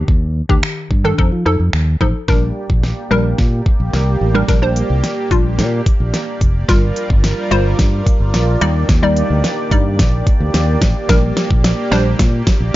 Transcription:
Already playing: synth pluck D#3 D4 G4
0.08 fingered electric bass D#2, kick
0.49 fingered electric bass D2, synth pluck D#3 D4 G4, kick
0.63 finger snap
0.91 fingered electric bass G2, kick
1.04 synth pluck D#3 D4 A4
1.18 fingered electric bass F2, synth pluck F3 D#4 A4, kick
1.32 fingered electric bass F3
1.46 fingered electric bass F2, synth pluck F3 D#4 A4
1.60 fingered electric bass F2
1.73 fingered electric bass D#2, finger snap
2.01 fingered electric bass A1, synth pluck F3 D#4 A4, kick
2.28 fingered electric bass A#1, synth pluck G3 D4 A#4, supersaw synth A#3 G4 D5, kick, snare
2.70 fingered electric bass A#1, kick
2.83 snare
3.11 fingered electric bass A#1, synth pluck G3 D4 A#4
3.38 fingered electric bass A#2, kick, snare
3.66 kick
3.80 fingered electric bass A#1
3.93 fingered electric bass C2, snare
4.21 fingered electric bass A1
4.35 synth pluck G3 D4 A#4
4.48 fingered electric bass A#1, synth pluck G3 D4 A#4, kick, snare, closed hi-hat
4.62 synth pluck G3 D4 C5
4.76 closed hi-hat
4.90 fingered electric bass C2
5.04 snare, closed hi-hat
5.31 fingered electric bass A#1, synth pluck G3 D4 F4, kick, closed hi-hat
5.59 fingered electric bass A#2, snare, closed hi-hat
5.86 kick, closed hi-hat
6.00 fingered electric bass A#1
6.14 snare, closed hi-hat
6.41 fingered electric bass F1, kick, closed hi-hat
6.68 fingered electric bass G1, synth pluck G3 F4 A#4, supersaw synth G3 F4 A#4, kick, snare, closed hi-hat
6.96 closed hi-hat
7.10 fingered electric bass G1, kick
7.24 snare, closed hi-hat
7.51 fingered electric bass G1, synth pluck G3 F4 C5, closed hi-hat
7.79 fingered electric bass G2, kick, snare, closed hi-hat
8.07 kick, closed hi-hat
8.20 fingered electric bass G1
8.34 fingered electric bass A#1, snare, closed hi-hat
8.61 fingered electric bass D#2, supersaw synth D#3 A#3 G4, synth pluck G3 D#4 D5, closed hi-hat
8.89 fingered electric bass D#2, kick, snare, closed hi-hat
9.03 synth pluck G3 D#4 D5
9.16 closed hi-hat
9.30 fingered electric bass D2
9.44 snare, closed hi-hat
9.71 fingered electric bass G2, synth pluck G3 D#4 D5, kick, closed hi-hat
9.99 fingered electric bass A#1, kick, snare, closed hi-hat
10.27 muted fingered electric bass stroke, kick, closed hi-hat
10.40 fingered electric bass D2
10.54 fingered electric bass D#2, snare, closed hi-hat
10.82 fingered electric bass A1, kick, snare, closed hi-hat
11.09 fingered electric bass A#1, synth pluck G3 D4 A#4, kick, snare, closed hi-hat
11.37 snare, closed hi-hat
11.51 fingered electric bass A#1, kick
11.64 snare, closed hi-hat
11.91 fingered electric bass A#1, synth pluck G3 D4 C5, snare, closed hi-hat
12.19 fingered electric bass A#2, kick, snare, closed hi-hat
12.47 kick, snare, closed hi-hat
12.60 fingered electric bass A#1

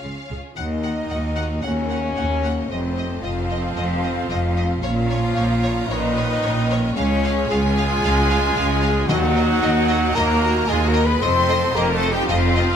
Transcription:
Already playing: french horn section F3 C#4, string section C#4 F4 G#4 C#5, violin section C#5 F5
0.03 double bass section C#2, cello section C#3, viola section F4
0.30 double bass section C#2, cello section C#3, viola section G#4
0.56 double bass section D#2, cello section D#2, trombone section D#3, string section A#3 F#4 A#4 D#5, viola section A#3, french horn section D#4, violin section D#5 F#5, flute D#5
0.83 violin section F#5
1.09 double bass section D#2, cello section D#2, violin section F#5
1.35 violin section F#5
1.62 cello section D#2, double bass section D#2, trombone section C#3, viola section A#3, french horn section C#4, violin section C#5 F#5, flute C#5
1.89 violin section F#5
2.16 cello section D#2, double bass section D#2, violin section F#5
2.44 violin section F#5
2.69 double bass section F1, cello section F2, trombone section C3, viola section A3, string section C4 F4 A4, french horn section C4, flute C5, violin section C5 D#5
2.97 violin section D#5
3.21 double bass section F1, cello section F2, trombone section F3, viola section C4, french horn section F4, violin section D#5 F5, flute F5
3.50 violin section D#5
3.76 double bass section F1, cello section F2, violin section D#5
4.03 violin section D#5
4.29 double bass section F1, cello section F2, violin section D#5
4.57 violin section D#5
4.82 double bass section A#1, cello section A#2, trombone section F3, string section C#4 C#5 A#5, viola section C#4, french horn section F4, violin section C#5 F5, flute F5
5.10 violin section C#5
5.35 double bass section A#1, cello section A#2, violin section C#5
5.63 violin section C#5
5.88 double bass section A#1, cello section A#2, trombone section D#3, french horn section D#4, viola section B4, violin section C#5 D#5, flute D#5
6.17 violin section C#5
6.42 double bass section A#1, cello section A#2, violin section C#5
6.70 violin section C#5
6.94 double bass section C#2, cello section C#2, trombone section C#3, viola section G#3, french horn section C#4, string section G#4, flute C#5, violin section C#5 F5
7.23 violin section F5
7.47 double bass section C#2, cello section C#2, trombone section G#3, viola section F4, french horn section G#4, violin section F5 G#5, flute G#5
7.77 violin section F5
8.02 double bass section C#2, cello section C#2, violin section F5
8.30 violin section F5
8.56 cello section C#2, double bass section C#2, violin section F5
8.82 violin section F5
9.08 double bass section D#2, cello section D#2, timpani D#3, trombone section F#3, string section A#3 D#4 A#4 D#5, viola section D#4, french horn section F#4, violin section D#5 F#5, flute F#5
9.36 violin section D#5
9.62 double bass section D#2, cello section D#2, violin section D#5
9.89 violin section D#5
10.14 cello section D#2, double bass section D#2, trombone section A#3, viola section F#4, french horn section A#4, violin section D#5 A#5, flute A#5
10.42 violin section D#5
10.68 cello section D#2, double bass section D#2, trombone section G#3, viola section F4, french horn section G#4, violin section D#5 G#5, flute G#5
10.86 trombone section A#3, viola section F#4, french horn section A#4, violin section A#5, flute A#5
10.94 violin section D#5
11.04 trombone section B3, viola section G#4, french horn section B4, violin section B5, flute B5
11.21 double bass section F1, cello section F2, trombone section C4, string section C4 F4 A4, viola section A4, french horn section C5, violin section D#5 C6, flute C6
11.49 violin section D#5
11.74 double bass section F1, cello section F2, trombone section A#3, viola section G4, french horn section A#4, violin section D#5 A#5, flute A#5
11.92 trombone section A3, viola section F4, french horn section A4, violin section A5, flute A5
12.02 violin section D#5
12.10 trombone section G3, viola section D#4, french horn section G4, flute G5, violin section G5
12.27 double bass section F1, cello section F2, trombone section F3, viola section C4, french horn section F4, violin section D#5 F5, flute F5
12.55 violin section D#5

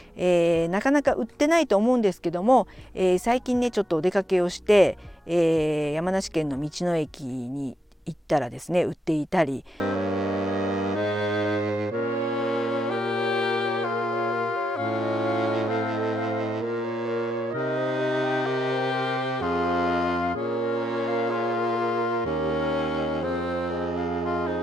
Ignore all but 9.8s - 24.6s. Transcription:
Already playing: baritone saxophone G2, tenor saxophone C4, alto saxophone A#4, clarinet D#5
9.93 tenor saxophone A#3, alto saxophone C#5, clarinet C#5
10.21 clarinet D#5
10.44 clarinet C#5, alto saxophone D#5
10.71 clarinet D#5
10.94 baritone saxophone G#2, tenor saxophone D#4, alto saxophone C5, clarinet D#5
11.20 clarinet C5
11.45 clarinet D#5
11.69 clarinet C5
11.91 baritone saxophone A#2, tenor saxophone C#4, clarinet A#4, alto saxophone C#5
12.16 clarinet C#5
12.41 clarinet A#4
12.68 clarinet C#5
12.91 tenor saxophone G4, alto saxophone A#4, clarinet A#4
13.18 clarinet C#5
13.42 clarinet A#4
13.65 clarinet C#5
13.84 tenor saxophone F4, alto saxophone G#4
13.89 clarinet A#4
14.12 clarinet C#5
14.32 alto saxophone G4, clarinet A#4
14.56 clarinet C#5
14.76 baritone saxophone A2, tenor saxophone C#4, alto saxophone F4, clarinet F5
15.01 clarinet D#5
15.24 clarinet F5
15.48 clarinet D#5
15.68 tenor saxophone C4, alto saxophone A4, clarinet F5
15.92 clarinet D#5
16.14 alto saxophone C5, clarinet F5
16.40 clarinet D#5
16.61 baritone saxophone A#2, alto saxophone A#4, clarinet A#4
16.84 clarinet C#5
17.06 clarinet A#4, alto saxophone C#5
17.30 clarinet C#5
17.51 baritone saxophone C3, tenor saxophone D#4, clarinet A#4, alto saxophone D#5
17.77 clarinet C5
17.98 alto saxophone G4, clarinet D#5
18.23 clarinet G5
18.46 tenor saxophone G4, alto saxophone A#4, clarinet D#5
18.71 clarinet C5
18.92 clarinet A#4, alto saxophone C5
19.18 clarinet C5
19.40 baritone saxophone F2, tenor saxophone F4, alto saxophone G#4, clarinet G#4
19.65 clarinet C5
19.87 clarinet D#5
20.10 clarinet F5
20.34 baritone saxophone A#2, tenor saxophone C#4, clarinet G#4, alto saxophone A#4
20.58 clarinet A#4
20.83 clarinet C#5
21.07 clarinet F5
21.28 tenor saxophone F4, alto saxophone G#4, clarinet C#5
21.53 clarinet A#4
21.76 clarinet G#4, alto saxophone A#4
22.02 clarinet A#4
22.25 baritone saxophone D#2, tenor saxophone C#4, clarinet G4
22.51 clarinet A#4
22.73 clarinet C#5
22.98 clarinet D#5
23.20 baritone saxophone F2, tenor saxophone C4, clarinet G#4, alto saxophone C5
23.48 clarinet C5
23.71 alto saxophone G#4, clarinet D#5
23.97 clarinet F5
24.22 tenor saxophone F4, clarinet D#5
24.47 tenor saxophone D#4, clarinet C5

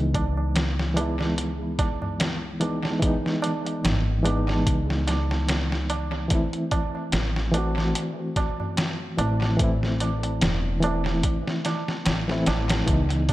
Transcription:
Already playing: upright bass C#2, reed electric piano E3 G#3 B3 D#4
0.14 kick, closed hi-hat, tabla na
0.37 tabla na
0.56 snare, closed hi-hat, tabla na
0.79 snare
0.94 reed electric piano E3 G#3, closed hi-hat, tabla na
0.99 reed electric piano B3 E4
1.20 snare, tabla na
1.38 closed hi-hat, tabla na
1.79 kick, closed hi-hat, tabla na
2.02 tabla na, tabla ge
2.19 snare, closed hi-hat, tabla na
2.60 reed electric piano E3 G#3 B3 D#4, closed hi-hat, tabla na
2.83 snare, tabla na
2.99 reed electric piano E3 G#3, kick, closed hi-hat, tabla na
3.04 reed electric piano B3 D#4
3.26 snare
3.42 closed hi-hat, tabla na
3.65 closed hi-hat, tabla na
3.84 upright bass G#1, snare, closed hi-hat, tabla na, tabla ge
4.23 reed electric piano E3 G#3, closed hi-hat, tabla na
4.27 reed electric piano B3 D#4
4.48 snare, tabla na
4.66 upright bass C#2, kick, closed hi-hat, tabla na
4.90 snare
5.07 snare, closed hi-hat, tabla na
5.31 snare, tabla na
5.48 snare, closed hi-hat, tabla na
5.72 snare
5.90 closed hi-hat, tabla na
6.12 tabla na
6.28 reed electric piano E3 A3, kick, closed hi-hat, tabla na
6.33 reed electric piano C4 E4
6.53 closed hi-hat
6.71 kick, closed hi-hat, tabla na
6.95 tabla na
7.12 upright bass A1, snare, closed hi-hat, tabla na
7.36 snare
7.51 reed electric piano E3 A3, closed hi-hat, tabla na
7.56 reed electric piano C4 F#4
7.78 snare, tabla na
7.95 closed hi-hat, tabla na
8.36 kick, closed hi-hat, tabla na
8.60 tabla na, tabla ge
8.77 snare, closed hi-hat, tabla na
9.18 upright bass A1, reed electric piano E3 A3 C4 E4, closed hi-hat, tabla na
9.42 snare, tabla na
9.57 reed electric piano E3 A3, kick, closed hi-hat, tabla na
9.61 reed electric piano C4 E4
9.83 snare
10.00 closed hi-hat, tabla na
10.23 closed hi-hat, tabla na
10.41 upright bass E1, snare, closed hi-hat, tabla na, tabla ge
10.80 reed electric piano E3 A3, closed hi-hat, tabla na
10.85 reed electric piano C4 E4
11.06 snare, tabla na
11.23 kick, closed hi-hat, tabla na
11.47 snare
11.65 snare, closed hi-hat, tabla na
11.88 snare, tabla na
12.06 upright bass A1, snare, closed hi-hat, tabla na
12.28 reed electric piano E3 A3 C4 E4, snare
12.46 upright bass A1, snare, closed hi-hat, tabla na
12.69 snare, closed hi-hat, tabla na
12.86 upright bass C#2, reed electric piano E3 G#3, synth texture G#4, kick, closed hi-hat, tabla na
12.91 reed electric piano B3 D#4
13.10 closed hi-hat
13.29 kick, closed hi-hat, tabla na

